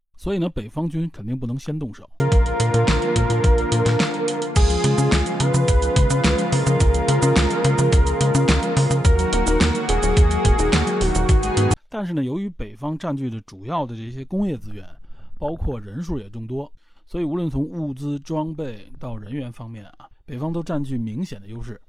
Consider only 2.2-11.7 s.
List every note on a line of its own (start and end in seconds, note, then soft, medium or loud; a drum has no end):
2.20 4.52 F4 loud
2.20 4.45 A#4 loud
2.32 2.53 A#1 loud
2.32 4.54 D3 medium
2.32 4.54 F3 medium
2.32 4.54 A#3 medium
2.32 kick loud
2.32 closed hi-hat medium
2.46 closed hi-hat soft
2.60 2.70 A#2 medium
2.60 closed hi-hat medium
2.74 2.84 A#2 medium
2.74 closed hi-hat medium
2.88 2.98 A#1 loud
2.88 snare loud
2.88 closed hi-hat medium
3.02 closed hi-hat soft
3.16 3.26 A#2 loud
3.16 kick medium
3.16 closed hi-hat medium
3.30 3.40 A#2 medium
3.30 closed hi-hat soft
3.44 3.65 A#1 loud
3.44 kick loud
3.44 closed hi-hat medium
3.58 closed hi-hat soft
3.72 3.82 A#2 medium
3.72 closed hi-hat medium
3.86 3.96 A#2 loud
3.86 snare soft
3.86 closed hi-hat medium
4.00 snare loud
4.00 closed hi-hat medium
4.14 closed hi-hat soft
4.28 closed hi-hat medium
4.42 closed hi-hat medium
4.56 4.77 C#2 loud
4.56 4.68 C#3 medium
4.56 9.01 C#3 medium
4.56 9.01 F3 medium
4.56 9.01 G#3 medium
4.56 9.01 F4 loud
4.56 5.42 G#4 loud
4.56 kick loud
4.56 closed hi-hat medium
4.56 crash loud
4.56 cabasa soft
4.70 4.82 F3 medium
4.70 closed hi-hat soft
4.70 cabasa soft
4.84 4.95 C#3 loud
4.84 4.96 G#3 medium
4.84 closed hi-hat loud
4.98 5.09 C#3 medium
4.98 5.05 C#4 loud
4.98 closed hi-hat soft
4.98 cabasa medium
5.12 5.23 C#2 loud
5.12 5.25 G#3 medium
5.12 snare loud
5.12 closed hi-hat medium
5.12 cabasa soft
5.26 5.39 F3 medium
5.26 closed hi-hat soft
5.26 cabasa soft
5.40 5.53 C#3 medium
5.40 5.51 C#3 loud
5.40 6.54 B4 loud
5.40 closed hi-hat loud
5.54 5.65 C#3 medium
5.54 5.66 F3 medium
5.54 closed hi-hat soft
5.54 cabasa medium
5.68 5.89 C#2 medium
5.68 5.80 C#3 medium
5.68 kick loud
5.68 closed hi-hat medium
5.68 cabasa soft
5.82 5.94 F3 medium
5.82 closed hi-hat soft
5.82 cabasa soft
5.96 6.07 C#3 loud
5.96 6.08 G#3 medium
5.96 kick loud
5.96 closed hi-hat loud
6.10 6.21 C#3 loud
6.10 6.18 C#4 loud
6.10 closed hi-hat soft
6.10 cabasa medium
6.24 6.35 C#2 medium
6.24 6.38 G#3 medium
6.24 snare loud
6.24 closed hi-hat medium
6.24 cabasa soft
6.38 6.52 F3 medium
6.38 closed hi-hat soft
6.38 cabasa soft
6.52 6.66 C#3 medium
6.52 6.63 C#3 medium
6.52 8.93 A#4 loud
6.52 open hi-hat medium
6.66 6.77 C#3 loud
6.66 6.78 F3 medium
6.66 closed hi-hat soft
6.66 cabasa medium
6.80 7.01 C#2 loud
6.80 6.92 C#3 medium
6.80 kick loud
6.80 closed hi-hat medium
6.80 cabasa soft
6.94 7.06 F3 medium
6.94 closed hi-hat soft
6.94 cabasa soft
7.08 7.19 C#3 medium
7.08 7.20 G#3 medium
7.08 closed hi-hat loud
7.22 7.33 C#3 medium
7.22 7.30 C#4 loud
7.22 closed hi-hat soft
7.22 cabasa medium
7.36 7.47 C#2 loud
7.36 7.50 G#3 medium
7.36 snare loud
7.36 closed hi-hat medium
7.36 cabasa soft
7.50 7.64 F3 medium
7.50 closed hi-hat soft
7.50 cabasa soft
7.64 7.78 C#3 medium
7.64 7.75 C#3 loud
7.64 closed hi-hat loud
7.78 7.89 C#3 medium
7.78 7.91 F3 medium
7.78 closed hi-hat soft
7.78 cabasa medium
7.92 8.13 C#2 loud
7.92 8.05 C#3 medium
7.92 kick loud
7.92 closed hi-hat medium
7.92 cabasa soft
8.07 8.19 F3 medium
8.07 closed hi-hat soft
8.07 cabasa soft
8.20 8.31 C#3 medium
8.20 8.33 G#3 medium
8.20 closed hi-hat loud
8.35 8.45 C#3 loud
8.35 8.42 C#4 loud
8.35 closed hi-hat soft
8.35 cabasa medium
8.48 8.59 C#2 loud
8.48 8.62 G#3 medium
8.48 snare loud
8.48 closed hi-hat medium
8.48 cabasa soft
8.63 8.76 F3 medium
8.63 closed hi-hat soft
8.63 cabasa soft
8.77 8.90 C#3 medium
8.77 8.87 C#3 loud
8.77 open hi-hat medium
8.91 9.01 C#3 medium
8.91 9.03 F3 medium
8.91 closed hi-hat soft
8.91 cabasa medium
9.05 9.26 D#2 loud
9.05 9.17 D#3 medium
9.05 11.74 D#3 medium
9.05 11.27 F#3 medium
9.05 11.27 A#3 medium
9.05 11.27 F#4 loud
9.05 9.78 A#4 loud
9.05 kick loud
9.05 closed hi-hat medium
9.05 cabasa soft
9.19 9.31 F#3 medium
9.19 closed hi-hat soft
9.19 cabasa soft
9.33 9.43 D#1 loud
9.33 9.45 A#3 medium
9.33 closed hi-hat loud
9.46 9.57 D#1 medium
9.46 9.54 D#4 loud
9.46 closed hi-hat soft
9.46 cabasa medium
9.60 9.71 D#2 loud
9.60 9.74 A#3 medium
9.60 snare loud
9.60 closed hi-hat medium
9.60 cabasa soft
9.74 9.88 F#3 medium
9.74 closed hi-hat soft
9.74 cabasa soft
9.88 9.99 D#1 loud
9.88 10.02 D#3 medium
9.88 11.03 G#4 loud
9.88 closed hi-hat loud
10.03 10.13 D#1 medium
10.03 10.15 F#3 medium
10.03 closed hi-hat soft
10.03 cabasa medium
10.17 10.38 D#2 medium
10.17 10.29 D#3 medium
10.17 kick loud
10.17 closed hi-hat medium
10.17 cabasa soft
10.31 10.43 F#3 medium
10.31 closed hi-hat soft
10.31 cabasa soft
10.45 10.55 D#1 loud
10.45 10.57 A#3 medium
10.45 kick loud
10.45 closed hi-hat medium
10.59 10.69 D#1 loud
10.59 10.66 D#4 loud
10.59 closed hi-hat soft
10.59 cabasa medium
10.73 10.83 D#2 medium
10.73 10.86 A#3 medium
10.73 snare loud
10.73 closed hi-hat medium
10.73 cabasa soft
10.87 11.00 F#3 medium
10.87 closed hi-hat soft
10.87 cabasa soft
11.01 11.11 D#1 medium
11.01 11.14 D#3 medium
11.01 11.74 F#4 loud
11.01 open hi-hat medium
11.15 11.25 D#1 loud
11.15 11.27 F#3 medium
11.15 closed hi-hat soft
11.15 cabasa medium
11.29 11.50 G#1 loud
11.29 11.41 D#3 medium
11.29 11.74 G#3 medium
11.29 11.74 B3 medium
11.29 11.74 G#4 medium
11.29 kick loud
11.29 closed hi-hat medium
11.29 cabasa soft
11.43 11.55 G#3 medium
11.43 closed hi-hat soft
11.43 cabasa soft
11.57 11.67 G#2 loud
11.57 11.69 B3 medium
11.57 closed hi-hat medium